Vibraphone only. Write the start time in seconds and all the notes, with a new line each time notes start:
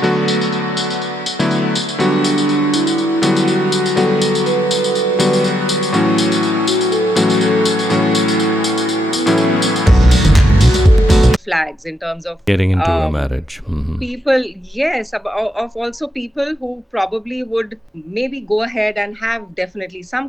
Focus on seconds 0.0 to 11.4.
2.00 D4
2.74 E4
3.47 F#4
3.96 A4
4.45 B4
5.94 E4
6.68 F#4
6.91 A4
7.17 F#4
7.41 A4
7.90 E4
10.61 F#4
10.86 A4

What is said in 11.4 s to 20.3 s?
flags in terms of Getting into a um, marriage. hmm people yes of, of also people who probably would maybe go ahead and have definitely some